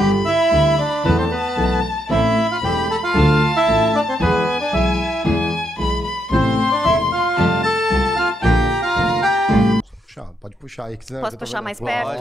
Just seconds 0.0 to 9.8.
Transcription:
Already playing: grand piano G1 D3 B3, string section B3 D4
0.00 double bass G1, grand piano G2 G3 G4, string section G4, bandoneon G4, violin B5
0.25 bandoneon E4 E5
0.51 grand piano D2 D3 G3 B3 G4, double bass D2, string section B3 D4 G4
0.78 bandoneon D4 D5
1.04 grand piano E2 E3 A3 B3 A4, double bass E2, string section B3 E4 A4, bandoneon B3 B4, violin A5
1.18 bandoneon C4 C5
1.31 bandoneon B3 B4
1.56 grand piano B1 B2 E3 A3 B3 A4, double bass B1, string section B3 E4 A4
2.09 grand piano A1 A2 E3 A3 C4 A4, double bass A1, string section C4 E4 A4, bandoneon E4 E5, violin B5
2.52 bandoneon F4 F5
2.62 double bass E1, grand piano E1 E2 E3 A3 C4 A4, string section C4 E4 A4, bandoneon G4 G5
2.91 bandoneon A4 A5
3.04 bandoneon F4 F5
3.14 grand piano D2 D3 F3 A3 D4 A4, double bass D2, string section D4 F4 A4, violin A5
3.56 bandoneon E4 E5
3.67 double bass A1, grand piano A1 A2 F3 A3 D4 A4, string section D4 F4 A4
3.95 bandoneon D4 D5
4.08 bandoneon C4 C5
4.19 double bass E2, grand piano E2 E3 G#3 B3 G#4, string section B3 E4 G#4, bandoneon B3 B4, violin G#5
4.61 bandoneon D4 D5
4.72 double bass B1, grand piano B1 B2 E3 G#3 B3 G#4, string section B3 E4 G#4, bandoneon E4 E5
5.25 grand piano E2 E3 G#3 B3 G#4, double bass E2, string section B3 E4 G#4, violin G#5
5.78 double bass B1, grand piano B1 B2 E3 G#3 B3 G#4, string section B3 E4 G#4, violin B5
6.04 violin B5
6.31 double bass A1, grand piano A1 A2 C3 A3 B3 E4, string section B3 C4 A4, bandoneon C4 C5, violin C6
6.72 bandoneon D4 D5
6.84 double bass E1, grand piano E1 E2 C3 A3 B3 E4, string section B3 C4 A4, bandoneon E4 E5
7.12 bandoneon F4 F5
7.37 grand piano F2 C3 F3 G3 A3 F4, double bass F2, string section A3 F4 G4, violin A5
7.63 bandoneon A4 A5
7.90 grand piano C2 C3 G3 A3 F4, double bass C2, string section A3 F4 G4
8.16 bandoneon F4 F5
8.42 double bass A#1, grand piano A#1 A#2 D3 F3 A#3 F4, string section A#3 D4 F4, bandoneon G4 G5, violin A#5
8.82 bandoneon F4 F5
8.96 double bass F1, grand piano F1 F2 D3 F3 A#3 F4, string section A#3 D4 F4
9.22 bandoneon G4 G5
9.48 grand piano A1 A2 C3 G3 A3 F4, double bass A1, string section G3 A3 F4, violin B5

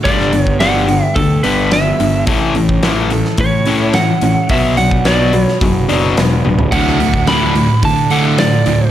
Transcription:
0.04 picked electric bass G1, distorted electric guitar G2 D3 G3, steel-string acoustic guitar G2, lead electric guitar D5, kick, open hi-hat
0.20 snare
0.33 distorted electric guitar G2 D3, steel-string acoustic guitar B3, open hi-hat
0.42 lead electric guitar C#5
0.47 kick
0.60 distorted electric guitar G2 D3 G3, steel-string acoustic guitar D4, lead electric guitar F#5, snare, open hi-hat
0.88 distorted electric guitar G2 D3, steel-string acoustic guitar G4, open hi-hat
1.05 lead electric guitar E5
1.16 picked electric bass D2, distorted electric guitar G2 D3, lead electric guitar A4, kick, open hi-hat
1.43 picked electric bass G1, distorted electric guitar G2 D3 G3, steel-string acoustic guitar B3, lead electric guitar B4, open hi-hat
1.71 distorted electric guitar G2 D3, lead electric guitar E5, snare, open hi-hat
1.99 picked electric bass G1, distorted electric guitar G2 D3, steel-string acoustic guitar B3, open hi-hat
2.27 picked electric bass A1, distorted electric guitar A2 E3 A3, steel-string acoustic guitar A2, kick, open hi-hat
2.55 distorted electric guitar A2 E3, steel-string acoustic guitar C#4, open hi-hat
2.69 kick
2.83 distorted electric guitar A2 E3 A3, steel-string acoustic guitar E4, snare, open hi-hat
3.10 distorted electric guitar A2 E3, steel-string acoustic guitar A4, open hi-hat
3.25 snare
3.38 distorted electric guitar A2 E3, picked electric bass A2, steel-string acoustic guitar E4, lead electric guitar C#5, kick, open hi-hat
3.65 distorted electric guitar A2 E3 A3, steel-string acoustic guitar C#4, open hi-hat
3.93 distorted electric guitar A2 E3, steel-string acoustic guitar A4, lead electric guitar F#5, snare, open hi-hat
4.21 picked electric bass A1, distorted electric guitar A2 E3, steel-string acoustic guitar C#4, open hi-hat
4.49 picked electric bass B1, steel-string acoustic guitar B2, distorted electric guitar B2 F#3 B3, lead electric guitar E5, kick, open hi-hat
4.77 distorted electric guitar B2 F#3, steel-string acoustic guitar D4, lead electric guitar F#5, open hi-hat
4.91 kick
5.05 distorted electric guitar B2 F#3 B3, steel-string acoustic guitar F#4, lead electric guitar D5, snare, open hi-hat
5.32 distorted electric guitar B2 F#3, steel-string acoustic guitar B4, open hi-hat
5.43 lead electric guitar C#5
5.48 snare
5.60 picked electric bass F#1, distorted electric guitar B2 F#3, steel-string acoustic guitar F#4, kick, open hi-hat
5.89 picked electric bass F#1, distorted electric guitar B2 F#3 B3, steel-string acoustic guitar D4, open hi-hat
6.16 picked electric bass E1, distorted electric guitar B2 F#3, steel-string acoustic guitar B4, snare, open hi-hat
6.44 picked electric bass D1, distorted electric guitar B2 F#3, steel-string acoustic guitar D4, high tom
6.59 floor tom
6.72 picked electric bass D2, distorted electric guitar D2 A2 D3, lead electric guitar F#5, kick, open hi-hat, crash
6.87 snare
7.00 distorted electric guitar D2 A2, open hi-hat
7.14 kick
7.27 distorted electric guitar D2 A2 D3, lead electric guitar B5, snare, open hi-hat
7.55 distorted electric guitar D2 A2, open hi-hat
7.83 distorted electric guitar D2 A2, picked electric bass D3, lead electric guitar A5, kick, open hi-hat
8.10 distorted electric guitar D2 A2 D3, lead electric guitar F#5, open hi-hat
8.38 distorted electric guitar D2 A2, lead electric guitar D5, snare, open hi-hat
8.66 distorted electric guitar D2 A2, picked electric bass D2, open hi-hat

